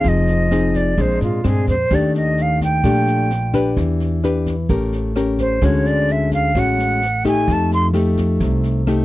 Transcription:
0.00 0.93 F1 medium
0.00 0.47 C4 medium
0.00 0.47 D#4 medium
0.00 0.48 G#4 medium
0.00 shaker medium
0.04 0.95 F3 medium
0.04 kick medium
0.04 snare soft
0.08 0.78 D#5 medium
0.27 snare soft
0.27 shaker soft
0.51 0.96 C4 soft
0.51 0.96 D#4 medium
0.51 0.96 G#4 medium
0.51 cross-stick medium
0.51 snare soft
0.74 1.03 D5 medium
0.74 kick soft
0.74 snare soft
0.74 shaker medium
0.97 1.19 A#1 medium
0.97 1.88 A#2 medium
0.97 1.41 G#3 medium
0.97 1.41 C4 medium
0.97 1.41 D4 medium
0.97 1.23 C5 medium
0.97 kick medium
0.97 snare soft
0.97 shaker medium
1.21 1.42 G#2 medium
1.21 1.48 F4 soft
1.21 snare soft
1.21 shaker soft
1.44 1.65 G2 medium
1.44 1.74 G#3 medium
1.44 1.74 C4 medium
1.44 1.74 D4 medium
1.44 1.69 G#4 medium
1.44 cross-stick medium
1.44 snare soft
1.44 shaker medium
1.67 1.88 F2 medium
1.67 1.96 C5 medium
1.67 kick soft
1.67 snare soft
1.67 shaker medium
1.91 2.80 D#2 medium
1.91 2.82 D#3 medium
1.91 2.80 A3 medium
1.91 2.80 D4 medium
1.91 2.81 G4 medium
1.91 kick medium
1.91 cross-stick medium
1.91 snare soft
1.91 shaker medium
1.95 2.16 D5 medium
2.14 2.43 D#5 medium
2.14 snare soft
2.14 shaker soft
2.37 snare soft
2.42 2.63 F5 medium
2.60 3.74 G5 medium
2.60 kick soft
2.60 snare soft
2.60 shaker medium
2.84 3.73 A#1 medium
2.84 3.75 A#2 medium
2.84 3.30 A3 medium
2.84 3.31 D4 medium
2.84 3.31 G4 medium
2.84 kick medium
2.84 cross-stick medium
2.84 snare soft
2.84 shaker medium
3.07 snare soft
3.07 shaker soft
3.30 snare soft
3.53 4.19 D4 medium
3.53 4.20 G4 medium
3.53 4.20 B4 medium
3.53 kick soft
3.53 cross-stick medium
3.53 snare soft
3.53 shaker medium
3.77 4.65 E2 medium
3.77 4.67 E3 medium
3.77 kick medium
3.77 snare soft
3.77 shaker medium
4.00 snare soft
4.00 shaker soft
4.23 4.55 D4 medium
4.23 4.55 G4 medium
4.23 4.55 B4 medium
4.23 cross-stick medium
4.23 snare soft
4.23 shaker medium
4.46 kick soft
4.46 snare soft
4.46 shaker medium
4.69 5.58 A1 medium
4.69 5.60 A3 medium
4.69 5.12 C#4 medium
4.69 5.12 G4 medium
4.69 5.12 A#4 medium
4.69 kick medium
4.69 snare soft
4.69 shaker medium
4.92 snare soft
4.92 shaker soft
5.16 5.59 C#4 medium
5.16 5.59 G4 medium
5.16 5.59 A#4 medium
5.16 cross-stick medium
5.16 snare soft
5.38 5.66 C5 medium
5.38 kick soft
5.38 snare soft
5.38 shaker medium
5.62 6.51 D2 loud
5.62 6.53 D3 medium
5.62 6.51 G#3 medium
5.62 6.51 C#4 medium
5.62 6.52 F#4 medium
5.62 5.88 C#5 medium
5.62 kick medium
5.62 cross-stick medium
5.62 snare soft
5.62 shaker medium
5.85 6.13 D5 loud
5.85 snare soft
5.85 shaker soft
6.08 6.33 E5 medium
6.08 snare soft
6.08 shaker medium
6.31 6.61 F5 medium
6.31 kick soft
6.31 snare soft
6.31 shaker medium
6.54 7.44 A1 medium
6.54 7.46 A2 medium
6.54 7.02 G#3 medium
6.54 7.02 C#4 medium
6.54 7.02 F#4 medium
6.54 kick medium
6.54 cross-stick medium
6.54 snare soft
6.54 shaker medium
6.59 7.27 F#5 medium
6.78 snare soft
6.78 shaker soft
7.01 snare soft
7.01 shaker medium
7.24 7.91 A3 medium
7.24 7.91 D#4 medium
7.24 7.91 G4 medium
7.24 7.54 G#5 loud
7.24 kick soft
7.24 cross-stick medium
7.24 snare soft
7.24 shaker medium
7.47 8.37 F2 loud
7.47 8.38 F3 medium
7.47 kick medium
7.47 snare soft
7.47 shaker medium
7.53 7.73 A5 medium
7.71 7.87 C6 loud
7.71 snare soft
7.71 shaker soft
7.94 8.83 A3 medium
7.94 8.83 D#4 medium
7.94 8.83 G4 medium
7.94 cross-stick medium
7.94 snare soft
8.17 kick soft
8.17 snare soft
8.17 shaker medium
8.40 9.04 C2 medium
8.40 9.04 C3 medium
8.40 kick medium
8.40 snare soft
8.40 shaker medium
8.63 snare soft
8.63 shaker soft
8.87 9.04 A3 medium
8.87 9.04 D#4 medium
8.87 9.04 G4 medium
8.87 cross-stick medium
8.87 snare soft

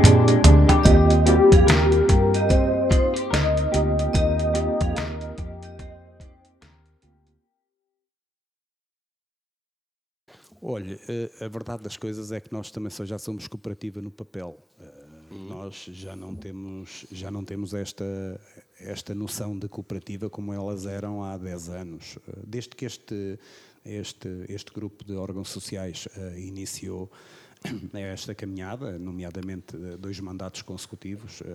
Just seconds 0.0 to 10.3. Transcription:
0.00 0.96 A#2 medium
0.00 0.36 A#2 medium
0.00 0.27 G#3 medium
0.00 0.72 C4 medium
0.00 0.72 D4 medium
0.00 0.68 G4 medium
0.00 0.72 G4 loud
0.00 0.71 G#4 medium
0.00 0.39 D5 loud
0.00 mid tom loud
0.05 0.44 D4 medium
0.05 closed hi-hat medium
0.28 0.95 G#3 medium
0.28 closed hi-hat soft
0.44 0.64 D2 medium
0.44 0.95 D4 medium
0.44 closed hi-hat medium
0.44 floor tom loud
0.68 1.26 G4 medium
0.68 closed hi-hat soft
0.68 floor tom medium
0.84 1.38 D#2 loud
0.84 1.21 A#3 medium
0.84 1.22 C4 medium
0.84 1.22 F4 medium
0.84 1.24 G4 medium
0.84 1.23 G4 medium
0.84 1.23 D#5 medium
0.84 kick loud
0.84 closed hi-hat medium
1.10 closed hi-hat soft
1.26 2.71 A#3 medium
1.26 2.72 C4 medium
1.26 2.72 F4 medium
1.26 1.35 F#4 medium
1.26 2.07 G4 medium
1.26 2.10 G4 loud
1.26 closed hi-hat medium
1.35 2.76 G4 medium
1.52 1.65 F2 medium
1.52 1.67 G#4 medium
1.52 1.67 F5 medium
1.52 kick medium
1.52 closed hi-hat medium
1.67 2.00 D#2 medium
1.67 3.30 A#4 medium
1.67 1.91 A#4 medium
1.67 1.91 G5 medium
1.67 snare loud
1.67 closed hi-hat medium
1.92 closed hi-hat soft
2.08 3.28 G2 medium
2.08 2.90 G4 medium
2.08 2.51 A#4 medium
2.08 kick medium
2.08 closed hi-hat medium
2.34 2.49 G4 medium
2.34 2.48 D#5 medium
2.34 closed hi-hat soft
2.49 5.79 C4 medium
2.49 2.89 G4 medium
2.49 3.34 C5 loud
2.49 2.88 D#5 medium
2.49 kick medium
2.49 closed hi-hat medium
2.90 3.14 D#4 medium
2.90 3.14 F4 medium
2.90 3.13 C5 medium
2.90 kick medium
2.90 closed hi-hat medium
3.14 3.71 G4 soft
3.14 closed hi-hat soft
3.31 3.65 D2 medium
3.31 4.96 A#4 medium
3.31 3.73 D#5 loud
3.31 snare loud
3.31 closed hi-hat medium
3.57 closed hi-hat soft
3.72 4.07 D2 medium
3.72 4.09 A#3 medium
3.72 4.09 C4 medium
3.72 4.10 F4 medium
3.72 4.53 G4 medium
3.72 4.10 G4 medium
3.72 6.58 D#5 loud
3.72 closed hi-hat medium
3.99 closed hi-hat soft
4.13 4.67 D#2 loud
4.13 4.50 A#3 medium
4.13 4.50 C4 medium
4.13 4.51 F4 medium
4.13 4.53 G4 medium
4.13 4.51 A#4 medium
4.13 4.53 D#5 medium
4.13 kick medium
4.13 closed hi-hat medium
4.39 closed hi-hat soft
4.54 6.00 A#3 medium
4.54 6.00 C4 medium
4.54 6.01 F4 medium
4.54 5.38 G4 medium
4.54 6.01 G4 medium
4.54 closed hi-hat medium
4.81 4.94 F2 medium
4.81 4.97 G#4 medium
4.81 4.96 F5 medium
4.81 kick medium
4.81 closed hi-hat medium
4.96 5.30 D#2 medium
4.96 6.61 A#4 medium
4.96 5.21 A#4 medium
4.96 5.20 G5 medium
4.96 snare loud
4.96 closed hi-hat medium
5.21 closed hi-hat soft
5.38 6.57 F2 medium
5.38 6.21 G4 medium
5.38 kick medium
5.38 closed hi-hat medium
5.63 5.78 G4 medium
5.63 5.78 D#5 medium
5.63 closed hi-hat soft
5.79 8.04 C4 medium
5.79 6.18 G4 medium
5.79 6.18 D#5 medium
5.79 kick medium
5.79 closed hi-hat medium
6.20 6.44 D#4 medium
6.20 7.02 G4 soft
6.20 6.43 C5 medium
6.20 kick medium
6.20 closed hi-hat medium
6.45 closed hi-hat soft
6.61 6.95 D#2 medium
6.61 8.03 A#4 medium
6.61 snare loud
6.61 closed hi-hat medium
6.86 closed hi-hat soft
7.02 7.36 D2 medium
7.02 7.39 A#3 medium
7.02 7.39 C4 medium
7.02 7.39 F4 medium
7.02 8.03 G4 soft
7.02 7.40 G4 medium
7.02 closed hi-hat medium
7.27 closed hi-hat soft

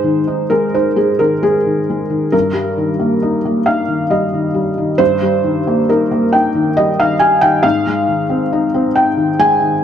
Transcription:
0.00 2.29 G#2 medium
0.00 0.41 D#3 soft
0.00 0.18 G#3 soft
0.00 0.50 C5 medium
0.27 0.65 D#4 soft
0.50 0.87 G#3 soft
0.50 0.73 A#4 medium
0.74 1.11 D#4 soft
0.74 0.97 C5 medium
0.96 1.33 G#3 soft
0.96 1.19 G#4 medium
1.19 1.56 D#3 soft
1.19 1.42 A#4 medium
1.43 1.79 G#3 soft
1.43 2.33 G#4 medium
1.66 2.02 D#3 soft
1.90 2.25 G#3 soft
2.10 2.33 D#3 soft
2.32 4.96 G2 medium
2.32 3.67 A#4 medium
2.53 2.90 G3 soft
2.78 3.14 D#3 soft
2.99 3.36 A#3 soft
3.22 3.58 D#4 soft
3.45 3.81 A#3 soft
3.66 4.02 D#4 soft
3.66 4.11 F5 medium
3.88 4.24 D#3 soft
4.10 4.46 G3 soft
4.10 4.99 D#5 medium
4.34 4.69 D#3 soft
4.54 4.90 G3 soft
4.78 5.13 D#3 soft
4.98 7.59 G2 medium
4.98 5.88 C5 medium
5.22 5.57 G3 soft
5.44 5.79 D#3 soft
5.67 6.02 A#3 soft
5.89 6.25 D#4 soft
5.89 6.33 A#4 medium
6.11 6.47 A#3 soft
6.33 6.68 D#4 soft
6.33 6.77 G5 medium
6.55 6.90 D#3 soft
6.77 7.12 G3 soft
6.77 6.99 D#5 medium
6.99 7.34 D#3 soft
6.99 7.21 F5 medium
7.19 7.55 G3 soft
7.19 7.42 G#5 medium
7.41 7.64 D#3 soft
7.41 7.63 G5 medium
7.63 9.83 G#2 medium
7.63 8.94 F5 medium
7.87 8.21 G#3 soft
8.08 8.43 D#3 soft
8.29 8.64 C4 soft
8.53 8.87 D#4 medium
8.74 9.08 C4 medium
8.96 9.30 D#4 soft
8.96 9.38 G5 medium
9.17 9.52 D#3 soft
9.39 9.74 G#3 soft
9.39 9.83 G#5 medium
9.60 9.83 D#3 medium

